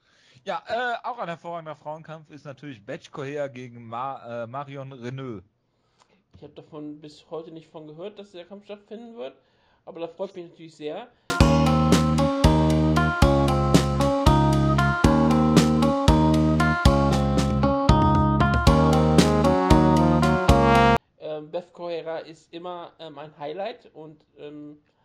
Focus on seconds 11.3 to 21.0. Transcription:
11.40 D#2 C#4, kick, crash
11.66 C4, ride
11.92 snare, ride
12.18 C#4, ride
12.44 D#2 D#4, kick, ride
12.70 ride
12.96 F4, ride
13.22 C#2 C#4, kick, ride
13.48 C4, ride
13.74 snare, ride
14.00 C#4, snare, ride
14.26 C#2 D#4, kick, ride
14.53 ride
14.78 F4, ride
15.04 D#2 C#4, kick, ride
15.30 C4, ride
15.57 snare, ride
15.82 C#4, ride
16.08 D#2 D#4, kick, ride
16.34 ride
16.60 F4, ride
16.85 C#2 C#4, kick, ride
17.11 C4, snare
17.37 snare
17.50 high tom
17.63 C#4, high tom
17.89 C#2 D#4, kick, mid tom
18.02 mid tom
18.15 mid tom
18.40 F4, floor tom
18.54 floor tom
18.67 D#2 D#3 C#4, kick, ride
18.93 C4, ride
19.18 G#3, snare, ride
19.44 F#3 C#4, ride
19.70 D#2 D#4, kick, ride
19.96 F3, ride
20.22 F#3 F4, snare, ride
20.48 C#2 A#3 C#4, kick, ride
20.75 C4, ride

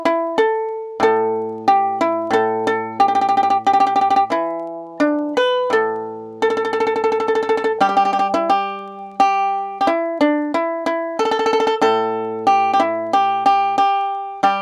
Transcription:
0.05 E4
0.38 A4
1.00 A2 A4
1.68 G4
2.01 E4
2.30 A2 A4
2.67 A4
3.00 G4
3.08 G4
3.15 G4
3.21 G4
3.29 G4
3.37 G4
3.43 G4
3.50 G4
3.67 G4
3.73 G4
3.80 G4
3.87 G4
3.96 G4
4.01 G4
4.10 G4
4.16 G4
4.30 E3 E4
5.00 D4
5.37 B4
5.70 A2 A4
6.42 A4
6.50 A4
6.57 A4
6.65 A4
6.73 A4
6.80 A4
6.87 A4
6.96 A4
7.04 A4
7.12 A4
7.20 A4
7.28 A4
7.35 A4
7.43 A4
7.49 A4
7.57 A4
7.64 A4
7.80 G3 G4
7.89 G4
7.97 G4
8.05 G4
8.13 G4
8.19 G4
8.34 E4
8.50 G4
9.20 G4
9.81 G4
9.87 E4
10.21 D4
10.54 E4
10.86 E4
11.19 A4
11.25 A4
11.31 A4
11.39 A4
11.46 A4
11.53 A4
11.60 A4
11.67 A4
11.81 A2 A4
12.47 G4
12.74 G4
12.80 E4
13.13 G4
13.46 G4
13.78 G4
14.43 G3 G4

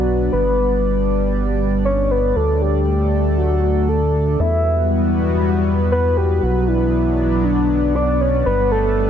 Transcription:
Already playing: B1 F#3 B3 D4 F#4 B4 D5
0.33 G1 G3 B4
1.85 C#5
2.11 B4
2.36 D2 A3 A4
2.62 G4
3.38 F#4
3.89 A4
4.39 E2 G3 B3 E4 F#4 B4 E5
5.92 B4
6.17 G4
6.43 B1 F#3 B3 D4 F#4 D5
6.68 E4
7.44 D4
7.95 D5
8.21 C#5
8.46 G1 G3 D4 B4
8.72 A4

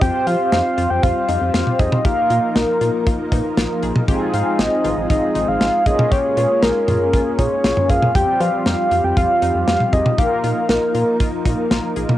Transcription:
0.01 F2 G3 C4 F4 G4 C5 G5, kick, closed hi-hat
0.27 F3 F4 F5, closed hi-hat
0.52 F2 D#4 F5, snare, closed hi-hat
0.78 F2 F4, closed hi-hat
0.90 F2 G5
1.03 F2 F4 F5, kick, closed hi-hat
1.28 F2 D#4, closed hi-hat
1.41 F2
1.54 F2 F4 F5, snare, closed hi-hat
1.67 mid tom
1.79 F2 G#4 D#5, kick, closed hi-hat
1.92 mid tom
2.05 A#1 F3 A#3 D#4 F4 G4 A#4 F5, kick, closed hi-hat
2.30 A#2 F4, closed hi-hat
2.56 A#1 D#4 A#4, snare, closed hi-hat
2.81 A#2 F4, closed hi-hat
3.07 A#1 F4, kick, closed hi-hat
3.32 A#2 D#4, kick, closed hi-hat, cowbell
3.57 A#1 F4, snare, closed hi-hat
3.83 A#1 G#4, closed hi-hat
3.96 mid tom
4.08 G#1 G#3 C4 D#4 F4 G4 G#4, kick, closed hi-hat
4.34 G#2 F4 F5, closed hi-hat
4.59 G#1 D#4 D#5, snare, closed hi-hat
4.84 G#1 F4, closed hi-hat, cowbell
4.97 G#1
5.10 G#1 F4 D#5, kick, closed hi-hat
5.35 G#1 D#4, closed hi-hat
5.48 G#1 F5
5.61 G#1 F4, snare, closed hi-hat
5.86 A#1 A#3 C#4 F4 G#4 D#5, kick, closed hi-hat
5.99 mid tom
6.12 A#1 G4 C#5, kick, closed hi-hat
6.37 A#2 F4, closed hi-hat, cowbell
6.63 A#1 D#4 A#4, snare, closed hi-hat
6.88 A#2 F4, closed hi-hat, mid tom
7.13 A#1 F4, kick, closed hi-hat
7.39 A#2 D#4 C#5, kick, closed hi-hat
7.64 A#1 F4, snare, closed hi-hat
7.77 mid tom
7.89 A#1 G#4 F5, kick, closed hi-hat, cowbell
8.02 mid tom
8.15 F2 F3 G3 C4 F4 G4 G5, kick, closed hi-hat
8.40 F3 F4 F5, closed hi-hat, cowbell
8.66 F2 D#4 F5, snare, closed hi-hat
8.91 F2 F4, closed hi-hat
9.04 F2 G5
9.17 F2 F4 F5, kick, closed hi-hat
9.42 F2 D#4, closed hi-hat
9.55 F2
9.67 F2 F4 F5, snare, closed hi-hat
9.80 mid tom
9.93 F2 G#4 D#5, kick, closed hi-hat
10.06 mid tom
10.18 A#1 F3 A#3 D#4 F4 G4 A#4 F5, kick, closed hi-hat
10.44 A#2 F4, closed hi-hat
10.69 A#1 D#4 A#4, snare, closed hi-hat
10.95 A#2 F4, closed hi-hat
11.20 A#1 F4, kick, closed hi-hat
11.45 A#2 D#4, kick, closed hi-hat
11.71 A#1 F4, snare, closed hi-hat
11.96 A#1 G#4, closed hi-hat
12.09 mid tom

